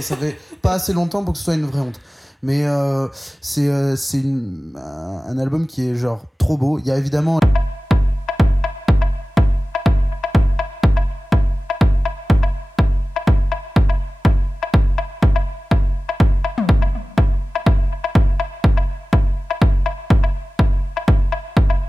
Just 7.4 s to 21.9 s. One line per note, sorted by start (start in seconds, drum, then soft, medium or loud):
7.42 kick loud
7.55 low woodblock soft
7.91 kick loud
7.91 low woodblock soft
8.29 low woodblock soft
8.40 kick loud
8.64 low woodblock soft
8.88 kick loud
9.02 low woodblock soft
9.37 kick loud
9.37 low woodblock soft
9.75 low woodblock soft
9.86 kick loud
9.86 low woodblock soft
10.24 low woodblock soft
10.35 kick loud
10.59 low woodblock soft
10.83 kick loud
10.97 low woodblock soft
11.32 kick loud
11.32 low woodblock soft
11.70 low woodblock soft
11.81 kick loud
12.05 low woodblock soft
12.30 kick medium
12.43 low woodblock soft
12.79 kick loud
12.79 low woodblock soft
13.16 low woodblock soft
13.27 kick medium
13.52 low woodblock soft
13.76 kick loud
13.90 low woodblock soft
14.25 kick loud
14.25 low woodblock soft
14.63 low woodblock soft
14.74 kick loud
14.98 low woodblock soft
15.23 kick medium
15.36 low woodblock soft
15.71 kick loud
15.71 low woodblock soft
16.09 low woodblock soft
16.20 kick loud
16.44 low woodblock soft
16.58 mid tom medium
16.69 kick loud
16.82 low woodblock soft
17.18 kick medium
17.18 low woodblock soft
17.55 low woodblock soft
17.66 kick loud
17.66 low woodblock soft
18.04 low woodblock soft
18.15 kick loud
18.40 low woodblock soft
18.64 kick loud
18.77 low woodblock soft
19.13 kick loud
19.13 low woodblock soft
19.51 low woodblock soft
19.62 kick loud
19.86 low woodblock soft
20.10 kick loud
20.24 low woodblock soft
20.59 kick loud
20.59 low woodblock soft
20.97 low woodblock soft
21.08 kick loud
21.32 low woodblock soft
21.57 kick loud
21.70 low woodblock soft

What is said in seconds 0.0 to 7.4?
ça fait pas assez longtemps pour que ce soit une vraie honte. Mais euh, c'est euh, un, un album qui est genre trop beau. Il y a évidemment